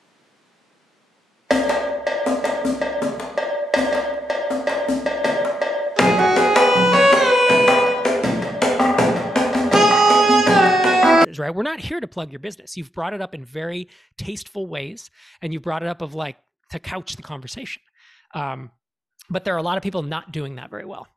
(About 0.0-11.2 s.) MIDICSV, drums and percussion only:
0, 0, Header, 1, 4, 480
1, 0, Start_track
1, 0, Tempo, 373367
1, 1939, Time_signature, 12, 3, 24, 8
1, 14458, End_track
2, 0, Start_track
2, 0, Title_t, "Bombo"
2, 7709, Note_on_c, 9, 43, 103
2, 7838, Note_off_c, 9, 43, 0
2, 8438, Note_on_c, 9, 37, 75
2, 8567, Note_off_c, 9, 37, 0
2, 8680, Note_on_c, 9, 37, 30
2, 8680, Note_on_c, 9, 43, 94
2, 8808, Note_off_c, 9, 37, 0
2, 8808, Note_off_c, 9, 43, 0
2, 8915, Note_on_c, 9, 37, 30
2, 9043, Note_off_c, 9, 37, 0
2, 9153, Note_on_c, 9, 37, 29
2, 9282, Note_off_c, 9, 37, 0
2, 9395, Note_on_c, 9, 37, 26
2, 9523, Note_off_c, 9, 37, 0
2, 9631, Note_on_c, 9, 37, 30
2, 9631, Note_on_c, 9, 43, 85
2, 9760, Note_off_c, 9, 37, 0
2, 9760, Note_off_c, 9, 43, 0
2, 9873, Note_on_c, 9, 37, 68
2, 10001, Note_off_c, 9, 37, 0
2, 10590, Note_on_c, 9, 43, 91
2, 10719, Note_off_c, 9, 43, 0
2, 11307, Note_on_c, 9, 37, 66
2, 11436, Note_off_c, 9, 37, 0
2, 11545, Note_on_c, 9, 37, 26
2, 11545, Note_on_c, 9, 43, 83
2, 11673, Note_off_c, 9, 37, 0
2, 11673, Note_off_c, 9, 43, 0
2, 11790, Note_on_c, 9, 37, 28
2, 11918, Note_off_c, 9, 37, 0
2, 12036, Note_on_c, 9, 37, 27
2, 12164, Note_off_c, 9, 37, 0
2, 12271, Note_on_c, 9, 37, 29
2, 12399, Note_off_c, 9, 37, 0
2, 12503, Note_on_c, 9, 37, 28
2, 12503, Note_on_c, 9, 43, 82
2, 12631, Note_off_c, 9, 37, 0
2, 12631, Note_off_c, 9, 43, 0
2, 12741, Note_on_c, 9, 37, 71
2, 12869, Note_off_c, 9, 37, 0
2, 13455, Note_on_c, 9, 43, 90
2, 13584, Note_off_c, 9, 43, 0
2, 14178, Note_on_c, 9, 37, 74
2, 14307, Note_off_c, 9, 37, 0
2, 14458, End_track
3, 0, Start_track
3, 0, Title_t, "Djembe"
3, 1944, Note_on_c, 9, 63, 62
3, 1944, Note_on_c, 9, 64, 65
3, 2073, Note_off_c, 9, 63, 0
3, 2073, Note_off_c, 9, 64, 0
3, 2177, Note_on_c, 9, 62, 53
3, 2306, Note_off_c, 9, 62, 0
3, 2431, Note_on_c, 9, 62, 20
3, 2560, Note_off_c, 9, 62, 0
3, 2669, Note_on_c, 9, 62, 19
3, 2797, Note_off_c, 9, 62, 0
3, 2909, Note_on_c, 9, 63, 65
3, 3037, Note_off_c, 9, 63, 0
3, 3153, Note_on_c, 9, 62, 46
3, 3281, Note_off_c, 9, 62, 0
3, 3404, Note_on_c, 9, 64, 61
3, 3533, Note_off_c, 9, 64, 0
3, 3881, Note_on_c, 9, 62, 20
3, 3881, Note_on_c, 9, 63, 57
3, 4009, Note_off_c, 9, 62, 0
3, 4009, Note_off_c, 9, 63, 0
3, 4109, Note_on_c, 9, 62, 42
3, 4238, Note_off_c, 9, 62, 0
3, 4838, Note_on_c, 9, 63, 51
3, 4838, Note_on_c, 9, 64, 49
3, 4966, Note_off_c, 9, 63, 0
3, 4966, Note_off_c, 9, 64, 0
3, 5075, Note_on_c, 9, 62, 43
3, 5204, Note_off_c, 9, 62, 0
3, 5321, Note_on_c, 9, 62, 18
3, 5449, Note_off_c, 9, 62, 0
3, 5548, Note_on_c, 9, 62, 17
3, 5676, Note_off_c, 9, 62, 0
3, 5790, Note_on_c, 9, 63, 57
3, 5919, Note_off_c, 9, 63, 0
3, 6034, Note_on_c, 9, 62, 43
3, 6163, Note_off_c, 9, 62, 0
3, 6281, Note_on_c, 9, 64, 58
3, 6409, Note_off_c, 9, 64, 0
3, 6752, Note_on_c, 9, 62, 18
3, 6752, Note_on_c, 9, 63, 57
3, 6881, Note_off_c, 9, 62, 0
3, 6881, Note_off_c, 9, 63, 0
3, 7004, Note_on_c, 9, 62, 41
3, 7133, Note_off_c, 9, 62, 0
3, 7698, Note_on_c, 9, 62, 89
3, 7723, Note_on_c, 9, 63, 65
3, 7723, Note_on_c, 9, 64, 67
3, 7827, Note_off_c, 9, 62, 0
3, 7852, Note_off_c, 9, 63, 0
3, 7852, Note_off_c, 9, 64, 0
3, 7957, Note_on_c, 9, 62, 57
3, 8086, Note_off_c, 9, 62, 0
3, 8181, Note_on_c, 9, 62, 73
3, 8310, Note_off_c, 9, 62, 0
3, 8432, Note_on_c, 9, 62, 90
3, 8561, Note_off_c, 9, 62, 0
3, 8677, Note_on_c, 9, 63, 72
3, 8806, Note_off_c, 9, 63, 0
3, 8913, Note_on_c, 9, 62, 72
3, 8917, Note_off_c, 9, 62, 0
3, 8917, Note_on_c, 9, 62, 52
3, 9045, Note_off_c, 9, 62, 0
3, 9150, Note_on_c, 9, 64, 79
3, 9161, Note_on_c, 9, 62, 86
3, 9278, Note_off_c, 9, 64, 0
3, 9289, Note_off_c, 9, 62, 0
3, 9401, Note_on_c, 9, 62, 22
3, 9530, Note_off_c, 9, 62, 0
3, 9637, Note_on_c, 9, 62, 73
3, 9639, Note_on_c, 9, 63, 74
3, 9766, Note_off_c, 9, 62, 0
3, 9767, Note_off_c, 9, 63, 0
3, 9865, Note_on_c, 9, 62, 53
3, 9870, Note_off_c, 9, 62, 0
3, 9870, Note_on_c, 9, 62, 84
3, 9998, Note_off_c, 9, 62, 0
3, 10351, Note_on_c, 9, 62, 81
3, 10479, Note_off_c, 9, 62, 0
3, 10588, Note_on_c, 9, 63, 76
3, 10588, Note_on_c, 9, 64, 71
3, 10716, Note_off_c, 9, 63, 0
3, 10716, Note_off_c, 9, 64, 0
3, 10825, Note_on_c, 9, 62, 60
3, 10954, Note_off_c, 9, 62, 0
3, 11079, Note_on_c, 9, 62, 80
3, 11207, Note_off_c, 9, 62, 0
3, 11309, Note_on_c, 9, 63, 70
3, 11438, Note_off_c, 9, 63, 0
3, 11547, Note_on_c, 9, 63, 75
3, 11550, Note_on_c, 9, 62, 74
3, 11676, Note_off_c, 9, 63, 0
3, 11679, Note_off_c, 9, 62, 0
3, 11784, Note_on_c, 9, 62, 55
3, 11912, Note_off_c, 9, 62, 0
3, 12029, Note_on_c, 9, 62, 69
3, 12029, Note_on_c, 9, 64, 78
3, 12158, Note_off_c, 9, 62, 0
3, 12158, Note_off_c, 9, 64, 0
3, 12262, Note_on_c, 9, 62, 22
3, 12274, Note_on_c, 9, 63, 68
3, 12390, Note_off_c, 9, 62, 0
3, 12402, Note_off_c, 9, 63, 0
3, 12497, Note_on_c, 9, 63, 79
3, 12513, Note_on_c, 9, 62, 70
3, 12625, Note_off_c, 9, 63, 0
3, 12641, Note_off_c, 9, 62, 0
3, 12737, Note_on_c, 9, 62, 54
3, 12865, Note_off_c, 9, 62, 0
3, 12986, Note_on_c, 9, 62, 67
3, 13114, Note_off_c, 9, 62, 0
3, 13228, Note_on_c, 9, 63, 70
3, 13356, Note_off_c, 9, 63, 0
3, 13456, Note_on_c, 9, 63, 71
3, 13456, Note_on_c, 9, 64, 74
3, 13461, Note_on_c, 9, 62, 73
3, 13584, Note_off_c, 9, 63, 0
3, 13584, Note_off_c, 9, 64, 0
3, 13589, Note_off_c, 9, 62, 0
3, 13704, Note_on_c, 9, 62, 56
3, 13832, Note_off_c, 9, 62, 0
3, 13934, Note_on_c, 9, 62, 75
3, 14062, Note_off_c, 9, 62, 0
3, 14179, Note_on_c, 9, 63, 73
3, 14308, Note_off_c, 9, 63, 0
3, 14418, Note_on_c, 9, 62, 72
3, 14458, Note_off_c, 9, 62, 0
3, 14458, End_track
4, 0, Start_track
4, 0, Title_t, "Drums"
4, 1937, Note_on_c, 9, 56, 47
4, 2065, Note_off_c, 9, 56, 0
4, 2180, Note_on_c, 9, 56, 40
4, 2308, Note_off_c, 9, 56, 0
4, 2657, Note_on_c, 9, 56, 38
4, 2785, Note_off_c, 9, 56, 0
4, 3138, Note_on_c, 9, 56, 36
4, 3267, Note_off_c, 9, 56, 0
4, 3619, Note_on_c, 9, 56, 36
4, 3747, Note_off_c, 9, 56, 0
4, 4339, Note_on_c, 9, 56, 36
4, 4468, Note_off_c, 9, 56, 0
4, 4805, Note_on_c, 9, 56, 48
4, 4933, Note_off_c, 9, 56, 0
4, 5047, Note_on_c, 9, 56, 39
4, 5175, Note_off_c, 9, 56, 0
4, 5526, Note_on_c, 9, 56, 37
4, 5655, Note_off_c, 9, 56, 0
4, 6005, Note_on_c, 9, 56, 40
4, 6134, Note_off_c, 9, 56, 0
4, 6507, Note_on_c, 9, 56, 37
4, 6635, Note_off_c, 9, 56, 0
4, 6742, Note_on_c, 9, 56, 47
4, 6870, Note_off_c, 9, 56, 0
4, 7219, Note_on_c, 9, 56, 39
4, 7347, Note_off_c, 9, 56, 0
4, 7701, Note_on_c, 9, 56, 55
4, 7724, Note_on_c, 9, 63, 74
4, 7724, Note_on_c, 9, 64, 70
4, 7830, Note_off_c, 9, 56, 0
4, 7853, Note_off_c, 9, 63, 0
4, 7853, Note_off_c, 9, 64, 0
4, 7946, Note_on_c, 9, 56, 47
4, 8075, Note_off_c, 9, 56, 0
4, 8425, Note_on_c, 9, 56, 44
4, 8441, Note_on_c, 9, 63, 24
4, 8554, Note_off_c, 9, 56, 0
4, 8570, Note_off_c, 9, 63, 0
4, 8682, Note_on_c, 9, 63, 72
4, 8811, Note_off_c, 9, 63, 0
4, 8908, Note_on_c, 9, 56, 44
4, 9036, Note_off_c, 9, 56, 0
4, 9384, Note_on_c, 9, 56, 42
4, 9513, Note_off_c, 9, 56, 0
4, 9618, Note_on_c, 9, 56, 49
4, 9635, Note_on_c, 9, 63, 67
4, 9635, Note_on_c, 9, 64, 65
4, 9747, Note_off_c, 9, 56, 0
4, 9763, Note_off_c, 9, 63, 0
4, 9763, Note_off_c, 9, 64, 0
4, 9870, Note_on_c, 9, 63, 21
4, 9998, Note_off_c, 9, 63, 0
4, 10105, Note_on_c, 9, 63, 21
4, 10109, Note_on_c, 9, 56, 45
4, 10234, Note_off_c, 9, 63, 0
4, 10237, Note_off_c, 9, 56, 0
4, 10588, Note_on_c, 9, 63, 68
4, 10588, Note_on_c, 9, 64, 66
4, 10597, Note_on_c, 9, 56, 54
4, 10716, Note_off_c, 9, 63, 0
4, 10716, Note_off_c, 9, 64, 0
4, 10725, Note_off_c, 9, 56, 0
4, 10827, Note_on_c, 9, 56, 45
4, 10956, Note_off_c, 9, 56, 0
4, 11307, Note_on_c, 9, 56, 41
4, 11317, Note_on_c, 9, 63, 21
4, 11435, Note_off_c, 9, 56, 0
4, 11445, Note_off_c, 9, 63, 0
4, 11550, Note_on_c, 9, 63, 68
4, 11550, Note_on_c, 9, 64, 62
4, 11679, Note_off_c, 9, 63, 0
4, 11679, Note_off_c, 9, 64, 0
4, 11775, Note_on_c, 9, 56, 42
4, 11904, Note_off_c, 9, 56, 0
4, 12250, Note_on_c, 9, 56, 41
4, 12379, Note_off_c, 9, 56, 0
4, 12488, Note_on_c, 9, 56, 46
4, 12506, Note_on_c, 9, 63, 63
4, 12506, Note_on_c, 9, 64, 64
4, 12616, Note_off_c, 9, 56, 0
4, 12634, Note_off_c, 9, 63, 0
4, 12634, Note_off_c, 9, 64, 0
4, 12749, Note_on_c, 9, 63, 21
4, 12877, Note_off_c, 9, 63, 0
4, 12976, Note_on_c, 9, 56, 36
4, 12985, Note_on_c, 9, 63, 21
4, 13105, Note_off_c, 9, 56, 0
4, 13114, Note_off_c, 9, 63, 0
4, 13453, Note_on_c, 9, 56, 51
4, 13461, Note_on_c, 9, 63, 69
4, 13461, Note_on_c, 9, 64, 61
4, 13581, Note_off_c, 9, 56, 0
4, 13590, Note_off_c, 9, 63, 0
4, 13590, Note_off_c, 9, 64, 0
4, 13698, Note_on_c, 9, 56, 41
4, 13826, Note_off_c, 9, 56, 0
4, 14174, Note_on_c, 9, 56, 40
4, 14185, Note_on_c, 9, 63, 20
4, 14302, Note_off_c, 9, 56, 0
4, 14314, Note_off_c, 9, 63, 0
4, 14413, Note_on_c, 9, 63, 64
4, 14413, Note_on_c, 9, 64, 61
4, 14458, Note_off_c, 9, 63, 0
4, 14458, Note_off_c, 9, 64, 0
4, 14458, End_track
0, 0, End_of_file